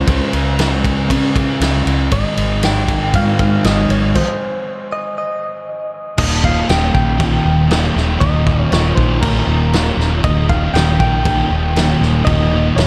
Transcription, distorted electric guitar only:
0.07 C#3 G#3 C#4
1.10 C#3 G#3 C#4
2.12 G#2 D#3 G#3
3.14 G#2 D#3 G#3
6.18 D#2 A#2 D#3
6.43 A#2 D#3
6.68 D#2 A#2 D#3
6.93 A#2 D#3
7.18 D#2 A#2 D#3
7.44 A#2 D#3
7.68 D#2 A#2 D#3
7.94 A#2 D#3
8.19 D#2 A#2 D#3
8.45 A#2 D#3
8.71 D#2 A#2 D#3
8.96 A#2 D#3
9.22 D#2 A#2 D#3
9.47 A#2 D#3
9.72 D#2 A#2 D#3
9.98 A#2 D#3
10.23 D#2 A#2 D#3
10.48 A#2 D#3
10.74 D#2 A#2 D#3
11.00 A#2 D#3
11.24 D#2 A#2 D#3
11.51 A#2 D#3
11.76 D#2 A#2 D#3
12.01 A#2 D#3
12.26 D#2 A#2 D#3
12.51 A#2 D#3
12.76 D#2 A#2 D#3

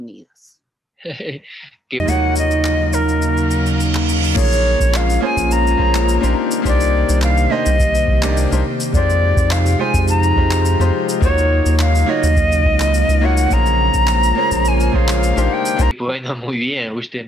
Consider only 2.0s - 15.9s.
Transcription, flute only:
Already playing: D#5
2.09 F#5
2.38 D#5
2.94 A#4
4.39 C#5
4.96 F5
5.25 G#5
5.52 A#5
6.67 D5
7.23 F5
7.51 D#5
8.94 D5
9.52 F5
9.80 G#5
10.09 A#5
11.22 C#5
11.81 F5
12.09 D#5
13.25 F#5
13.53 A#5
14.68 G#5
14.95 F5
15.53 G5
15.82 A#5

